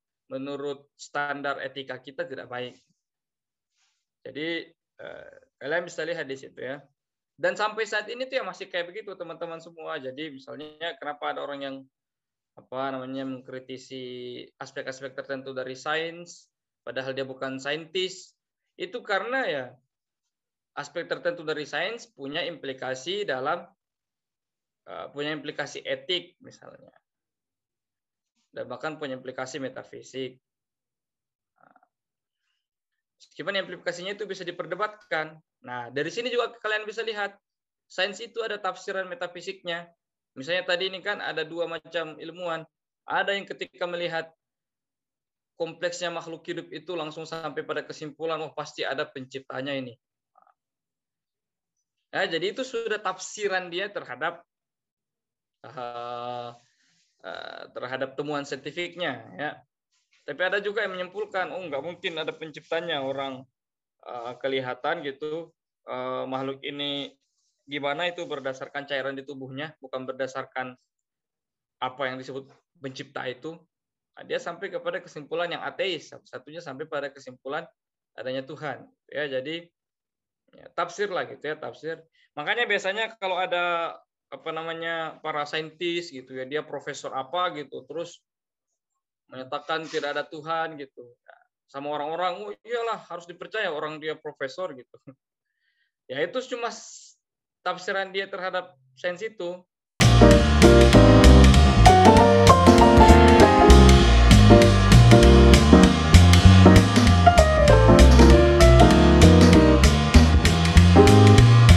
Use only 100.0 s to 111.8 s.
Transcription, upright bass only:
100.01 100.30 A#1 medium
100.31 100.61 D2 medium
100.61 100.92 C2 medium
100.93 101.23 A1 medium
101.24 101.54 C2 loud
101.54 101.65 D2 medium
101.65 101.75 C2 medium
101.76 101.84 A1 medium
101.85 102.15 F#2 medium
102.15 102.46 G2 medium
102.46 102.76 F2 medium
102.77 103.07 D2 medium
103.08 103.38 D#2 medium
103.38 103.57 F2 medium
103.57 muted upright bass stroke soft
103.68 103.99 C2 medium
104.00 104.30 A#1 medium
104.30 104.60 G#1 medium
104.61 104.91 G1 medium
104.91 105.21 A#1 loud
105.21 105.52 C2 medium
105.52 105.82 D2 medium
105.82 106.12 D#2 medium
106.13 106.43 F2 medium
106.44 106.74 F#2 medium
106.75 107.05 G#2 medium
107.06 107.36 F2 medium
107.36 107.67 D2 medium
107.67 107.98 A1 medium
107.99 108.29 C2 medium
108.29 108.60 D2 medium
108.60 108.90 B1 medium
108.90 109.21 C#2 medium
109.21 109.51 F2 medium
109.52 109.82 C2 medium
109.82 110.13 D2 medium
110.14 110.43 D#2 medium
110.44 110.75 E2 medium
110.75 111.05 F2 medium
111.05 111.36 G#2 medium
111.37 111.67 A#2 medium
111.68 111.76 F2 medium

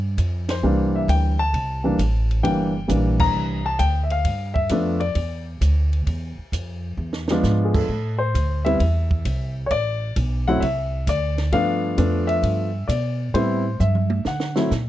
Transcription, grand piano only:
0.50 0.96 C5 medium
0.63 1.33 E3 medium
0.63 1.33 G3 medium
0.63 1.33 A#3 medium
0.63 1.33 D4 medium
0.96 1.08 E5 medium
1.09 1.40 G5 medium
1.39 2.40 A5 loud
1.84 1.97 E3 medium
1.84 1.97 G3 medium
1.84 1.98 A#3 medium
1.84 1.98 D4 medium
2.43 2.71 E3 medium
2.43 2.72 G3 medium
2.43 2.72 A#3 medium
2.43 2.72 D4 medium
2.43 3.16 G5 medium
2.88 3.59 E3 medium
2.88 3.59 G3 medium
2.88 3.59 A#3 medium
2.88 3.59 D4 medium
3.20 3.67 A#5 loud
3.66 3.79 A5 loud
3.79 3.99 G5 loud
4.03 4.12 E5 medium
4.11 4.54 F5 medium
4.54 4.97 E5 medium
4.71 4.99 F3 medium
4.71 4.99 A3 medium
4.71 4.99 B3 medium
4.71 4.99 D4 medium
5.00 5.43 D5 medium
7.30 7.87 F3 medium
7.30 7.87 G#3 medium
7.30 7.87 B3 medium
7.30 7.87 D4 medium
7.65 7.74 G#4 medium
7.74 8.17 A4 medium
8.19 8.61 C5 medium
8.65 8.79 G3 medium
8.65 8.79 B3 medium
8.65 8.79 C4 medium
8.65 8.79 E4 medium
8.65 9.52 E5 loud
9.66 9.71 C#5 medium
9.71 10.13 D5 loud
10.48 10.61 F#3 medium
10.48 10.61 A3 medium
10.48 10.61 C4 medium
10.48 10.61 E4 medium
10.48 10.62 F#5 loud
10.60 11.03 E5 loud
11.09 11.50 D5 loud
11.52 11.96 F3 medium
11.52 11.96 A3 medium
11.52 11.97 B3 medium
11.52 11.97 D4 medium
11.52 12.25 F5 loud
11.98 12.68 F3 medium
11.98 12.68 A3 medium
11.98 12.68 B3 medium
11.98 12.68 D4 medium
12.27 12.90 E5 loud
12.88 13.35 D5 medium
13.34 13.63 G3 medium
13.34 13.63 B3 medium
13.34 13.63 C4 medium
13.34 13.63 E4 medium
13.34 13.81 C5 medium
13.80 14.22 E5 medium
14.27 14.69 F#5 medium
14.56 14.69 F#3 medium
14.56 14.69 A3 medium
14.56 14.70 C4 medium
14.56 14.70 E4 medium

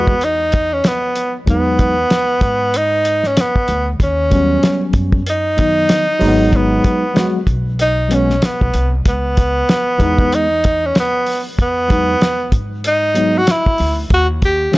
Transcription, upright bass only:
0.00 0.80 E2 medium
1.48 2.03 E2 loud
2.41 3.33 G#2 medium
3.69 3.96 D2 medium
4.00 4.56 D#2 medium
4.94 5.85 F#2 medium
6.21 6.77 G#1 loud
7.47 8.38 B1 medium
8.61 8.73 B1 medium
8.75 9.02 C2 medium
9.06 9.61 C#2 medium
10.00 10.91 E2 medium
11.59 12.14 E2 loud
12.52 13.43 G#2 medium
13.80 14.07 D2 medium
14.11 14.66 D#2 loud

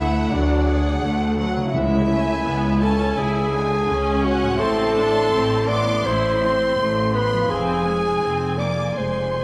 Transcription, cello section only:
0.00 0.24 D2 medium
0.31 0.94 D2 medium
1.03 1.66 D2 medium
1.75 2.38 C#2 medium
2.47 3.09 C#2 medium
3.18 3.80 C#2 medium
3.89 4.52 C#2 medium
4.60 5.24 A2 medium
5.33 5.97 A2 medium
6.07 6.70 A2 medium
6.79 7.42 A2 medium
7.51 8.14 F2 medium
8.23 8.88 F2 medium
8.97 9.43 F2 medium

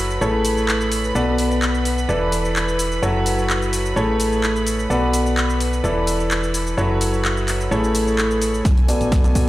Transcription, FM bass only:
0.00 0.19 F#1 medium
0.21 1.13 A1 medium
1.15 2.07 B1 medium
2.09 3.00 E1 medium
3.03 3.94 F#1 medium
3.96 4.88 A1 medium
4.90 5.82 B1 medium
5.84 6.75 E1 medium
6.78 7.69 F#1 medium
7.71 8.63 A1 medium
8.65 8.93 B1 medium
9.01 9.28 A1 medium
9.35 9.43 B1 loud

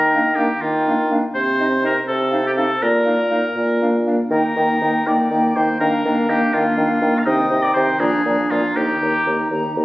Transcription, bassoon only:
0.00 0.50 D#3 soft
0.62 1.23 D#3 soft
1.35 1.96 C3 medium
2.09 2.70 C3 medium
2.82 3.45 A#2 soft
3.56 4.19 A#2 soft
4.31 4.42 D#3 soft
4.56 4.68 D#3 soft
4.81 4.93 D#3 soft
5.06 5.18 D#3 soft
5.31 5.42 D#3 soft
5.56 5.67 D#3 soft
5.81 5.92 D#3 medium
6.05 6.16 D#3 soft
6.29 6.40 D#3 soft
6.54 6.65 D#3 medium
6.77 6.88 D#3 medium
7.02 7.13 D#3 medium
7.26 7.37 C3 medium
7.50 7.62 C3 medium
7.76 7.87 C3 medium
8.00 8.11 A#2 medium
8.25 8.36 A#2 medium
8.51 8.62 A#2 medium
8.76 8.87 D#2 medium
9.02 9.13 D#2 soft
9.26 9.38 D#2 soft
9.51 9.62 D#2 soft
9.76 9.85 D#2 soft

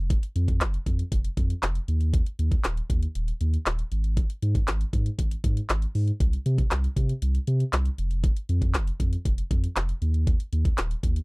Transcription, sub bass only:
0.00 0.18 F1 loud
0.36 0.63 F2 loud
0.61 0.78 F1 loud
0.86 1.03 F2 medium
1.12 1.28 F1 loud
1.37 1.54 F2 medium
1.63 1.79 F1 loud
1.88 2.21 D#2 medium
2.39 2.55 D#2 loud
2.64 2.81 D#1 loud
2.90 3.06 D#2 loud
3.15 3.32 D#1 loud
3.41 3.57 D#2 medium
3.66 3.83 D#1 loud
3.92 4.25 G#1 loud
4.42 4.59 G#2 loud
4.68 4.84 G#1 loud
4.93 5.10 G#2 loud
5.19 5.35 G#1 loud
5.44 5.61 G#2 medium
5.70 5.86 G#1 loud
5.95 6.11 G#2 loud
6.20 6.37 C2 loud
6.46 6.62 C3 loud
6.71 6.88 C2 loud
6.96 7.13 C3 loud
7.22 7.39 C2 loud
7.48 7.64 C3 loud
7.73 7.89 C2 loud
7.98 8.31 F1 loud
8.49 8.76 F2 loud
8.75 8.91 F1 loud
9.00 9.16 F2 loud
9.25 9.42 F1 loud
9.51 9.67 F2 medium
9.76 9.93 F1 loud
10.02 10.35 D#2 medium
10.53 10.69 D#2 loud
10.78 10.95 D#1 loud
11.03 11.20 D#2 loud

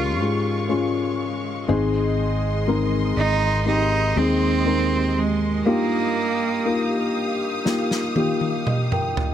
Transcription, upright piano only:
0.00 0.20 G#3 medium
0.00 0.20 C#4 medium
0.00 0.21 F4 medium
0.00 1.71 G4 medium
0.00 0.19 A#4 medium
0.20 0.67 G#3 medium
0.20 0.67 C#4 soft
0.20 0.68 F4 soft
0.20 0.68 G#4 medium
0.69 1.63 G#3 medium
0.69 1.64 C#4 medium
0.69 1.64 F4 medium
0.69 1.64 G#4 medium
1.68 3.13 G#2 medium
1.68 2.62 G#3 medium
1.68 2.62 C4 medium
1.68 2.63 D#4 medium
1.68 2.63 G#4 loud
2.67 3.61 G#3 medium
2.67 3.62 C4 medium
2.67 3.62 D#4 medium
2.67 3.62 A#4 medium
3.65 4.13 G#3 medium
3.65 4.13 C4 medium
3.65 4.14 D#4 medium
3.65 4.14 G4 medium
4.16 4.63 G#3 medium
4.16 4.63 C4 medium
4.16 4.64 D#4 medium
4.16 4.64 G#4 medium
4.65 5.60 G#3 medium
4.65 5.60 C4 medium
4.65 5.61 D#4 medium
4.65 5.61 A#4 medium
5.65 7.11 G2 medium
5.65 6.60 A#3 medium
5.65 6.60 D#4 medium
5.65 6.61 F4 medium
5.65 6.61 G4 medium
6.65 7.60 A#3 medium
6.65 7.60 D#4 medium
6.65 7.61 F4 medium
6.65 7.61 A#4 medium
7.65 8.13 A#3 medium
7.65 8.13 D#4 medium
7.65 8.14 F4 medium
7.65 8.14 G4 medium
8.15 8.64 A#3 medium
8.15 8.64 D#4 medium
8.15 8.64 F4 medium
8.15 8.65 G4 medium
8.67 8.91 G4 soft
8.67 8.91 D#5 soft
8.92 9.34 A#4 soft
8.92 9.34 G5 medium

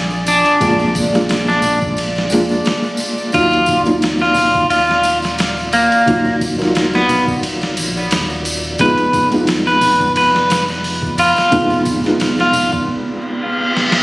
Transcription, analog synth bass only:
0.00 0.42 A#1 loud
0.61 2.28 A#1 medium
2.31 2.62 F1 medium
3.34 5.87 D#1 medium
6.07 7.78 D#1 medium
7.77 8.07 A#1 medium
8.11 8.76 D#1 medium
8.80 11.33 F1 loud
11.52 12.88 F1 medium

